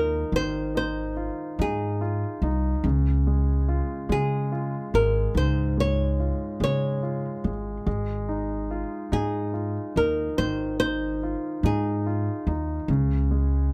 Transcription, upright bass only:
0.00 0.22 D#2 medium
0.32 1.28 G#1 medium
1.59 2.23 G#2 medium
2.42 2.74 C2 medium
2.84 3.80 C#2 medium
4.09 4.73 C#3 medium
4.94 5.26 G#1 medium
5.35 6.31 C#2 medium
6.60 7.24 C#3 medium
7.44 7.76 G#1 medium
7.86 8.82 G#1 medium
9.12 9.76 G#2 medium
9.96 10.28 D#2 medium
10.38 11.34 G#1 medium
11.63 12.27 G#2 medium
12.47 12.78 D#2 medium
12.88 13.73 C#2 medium

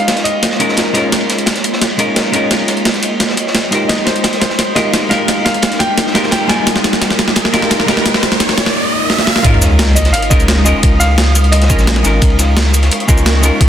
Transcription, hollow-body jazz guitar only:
0.00 0.57 G#3 medium
0.00 0.58 C#4 medium
0.00 0.58 D#4 medium
0.00 0.59 F4 medium
0.00 0.59 A#4 medium
0.59 0.92 G#3 medium
0.59 0.93 C#4 medium
0.59 0.93 D#4 medium
0.59 0.93 F4 medium
0.59 0.93 A#4 medium
0.93 1.96 G#3 medium
0.93 1.96 C#4 medium
0.93 1.97 D#4 medium
0.93 1.97 F4 medium
0.97 1.98 A#4 loud
1.98 2.31 G#3 medium
1.98 2.31 C#4 medium
1.98 2.32 D#4 medium
1.98 2.32 F4 medium
1.98 2.32 A#4 loud
2.32 3.35 G#3 medium
2.32 3.35 C#4 medium
2.32 3.36 D#4 medium
2.32 3.36 F4 medium
2.36 3.37 A#4 loud
3.71 4.74 G#3 medium
3.71 4.75 D#4 medium
3.71 4.75 F4 medium
3.71 4.76 G4 medium
3.75 4.76 A#4 medium
4.75 5.08 G#3 medium
4.75 5.09 D#4 medium
4.75 5.09 F4 medium
4.75 5.09 G4 medium
4.75 5.10 A#4 loud
5.09 6.12 G#3 medium
5.09 6.13 D#4 medium
5.09 6.14 G4 medium
5.13 6.14 A#4 loud
6.14 6.46 G#3 medium
6.14 6.47 D#4 medium
6.14 6.48 F4 medium
6.14 6.48 G4 medium
6.14 6.48 A#4 loud
6.47 7.52 G3 medium
6.47 7.51 G#3 medium
6.47 7.51 D#4 medium
6.47 7.52 F4 medium
6.47 7.53 A#4 loud
7.52 7.85 G#3 medium
7.52 7.86 D#4 medium
7.52 7.86 F4 medium
7.52 7.87 G4 medium
7.52 7.87 A#4 loud
7.86 8.74 G#3 medium
7.86 8.75 D#4 medium
7.86 8.76 G4 medium
7.90 8.76 A#4 loud
9.42 9.96 G#3 loud
9.42 9.96 C#4 medium
9.42 9.97 D#4 medium
9.42 9.97 F4 medium
9.47 9.98 A#4 loud
10.30 10.63 G#3 medium
10.30 10.64 C#4 medium
10.30 10.64 D#4 medium
10.30 10.64 F4 medium
10.30 10.64 A#4 loud
10.64 11.67 G#3 medium
10.64 11.68 C#4 medium
10.64 11.68 D#4 medium
10.64 11.69 F4 medium
10.68 11.69 A#4 loud
11.69 12.02 G#3 medium
11.69 12.02 C#4 medium
11.69 12.03 D#4 medium
11.69 12.03 F4 medium
11.69 12.03 A#4 loud
12.03 13.06 G#3 medium
12.03 13.06 C#4 medium
12.03 13.07 D#4 medium
12.03 13.07 F4 medium
12.07 13.08 A#4 loud
13.07 13.40 G#3 medium
13.07 13.41 C#4 medium
13.07 13.41 D#4 medium
13.07 13.42 F4 medium
13.07 13.42 A#4 loud
13.41 13.68 G#3 medium
13.41 13.68 C#4 medium
13.41 13.68 D#4 medium
13.41 13.68 F4 medium
13.41 13.68 A#4 loud

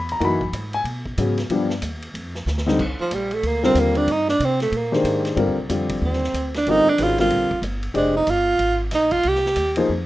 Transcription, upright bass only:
0.00 0.20 E2 medium
0.21 0.52 F#2 medium
0.53 0.84 G#2 medium
0.84 1.16 B2 medium
1.18 1.49 G#2 medium
1.50 1.81 G2 medium
1.82 2.13 D#2 medium
2.14 2.46 F2 medium
2.46 2.78 D2 medium
2.79 2.98 C2 medium
2.99 muted upright bass stroke soft
3.11 3.43 A#1 medium
3.43 3.74 D2 medium
3.75 4.07 D#2 medium
4.07 4.39 G2 medium
4.40 4.71 C3 medium
4.72 5.04 A#2 medium
5.04 5.36 G#2 medium
5.37 5.49 G2 medium
5.47 5.57 D#2 medium
5.58 5.68 C2 medium
5.69 6.01 F2 medium
6.02 6.33 D#2 medium
6.34 6.65 D2 medium
6.67 6.85 G1 medium
6.86 muted upright bass stroke soft
6.98 7.30 G#1 medium
7.30 7.49 A#1 medium
7.51 muted upright bass stroke soft
7.62 7.94 G1 medium
7.94 8.26 F1 medium
8.27 8.59 G1 medium
8.59 8.91 G#1 medium
8.92 9.23 A#1 medium
9.25 9.55 C2 medium
9.56 9.88 D#2 medium
9.89 10.06 F2 medium

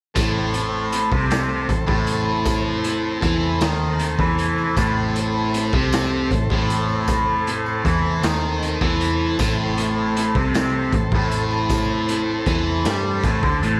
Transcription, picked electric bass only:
0.16 1.08 A1 medium
1.12 1.66 C2 medium
1.69 1.87 A1 medium
1.88 3.19 A1 loud
3.22 3.59 E2 medium
3.61 4.15 D#2 medium
4.19 4.73 E2 medium
4.77 5.69 A1 medium
5.73 6.27 C2 medium
6.31 6.49 A1 medium
6.50 7.81 A1 medium
7.85 8.21 E2 medium
8.23 8.77 D#2 loud
8.81 9.35 E2 medium
9.39 10.31 A1 medium
10.35 10.89 C2 medium
10.93 11.11 A1 medium
11.12 12.43 A1 loud
12.47 12.83 E2 medium
12.85 13.21 G2 medium
13.24 13.42 A1 medium
13.42 13.61 D2 medium
13.62 13.79 A1 medium

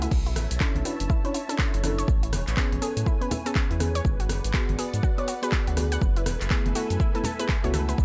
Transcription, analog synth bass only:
0.11 0.38 B1 loud
0.36 0.47 A1 medium
0.51 0.58 B1 medium
0.75 0.83 B1 medium
1.00 1.07 F#1 medium
1.74 2.04 F#1 medium
2.08 2.34 A1 loud
2.33 2.44 E1 medium
2.48 2.55 A1 medium
2.72 2.79 A1 loud
2.97 3.04 A2 medium
3.71 4.01 E2 medium
4.05 4.31 G#1 loud
4.29 4.41 F#1 medium
4.44 4.52 G#1 medium
4.69 4.76 G#1 loud
4.94 5.01 G#2 medium
5.67 5.98 D2 medium
6.02 6.28 F#1 loud
6.26 6.37 E1 medium
6.41 6.48 F#1 medium
6.66 6.73 F#1 medium
6.90 6.97 F#2 medium
7.64 7.94 C#2 medium
7.98 8.04 B1 loud

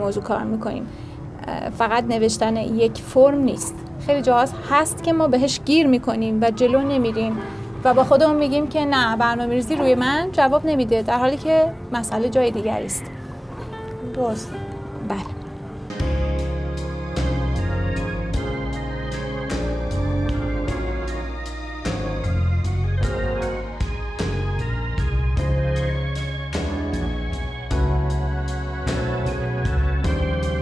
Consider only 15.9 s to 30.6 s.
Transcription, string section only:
15.99 18.32 F5 medium
15.99 18.32 C6 medium
15.99 18.32 D#6 medium
18.33 20.66 G#5 medium
18.33 19.50 A#5 medium
18.33 19.50 C6 medium
19.50 23.00 F5 medium
19.50 20.67 A#5 medium
19.50 20.67 D6 medium
20.68 25.33 D#5 medium
20.68 23.00 D#6 medium
23.04 25.35 G#5 medium
23.04 25.35 A#5 medium
23.04 26.51 C6 medium
25.37 26.53 D#5 medium
25.37 26.53 F5 medium
26.53 27.69 E5 medium
26.53 30.01 F#5 medium
26.53 27.70 G#5 medium
27.70 30.01 E5 medium
27.70 30.02 B5 medium
30.05 30.61 F5 medium
30.05 30.61 G5 medium
30.05 30.61 C6 medium

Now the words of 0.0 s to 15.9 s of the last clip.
موضوع کار می‌کنیم. فقط نوشتن یک فرم نیست. خیلی جاهاست هست که ما بهش گیر می‌کنیم و جلو نمیریم و با خودمون میگیم که نه برنامه ریزی روی من جواب نمیده در حالی که مسئله جای دیگری است. درست. بله.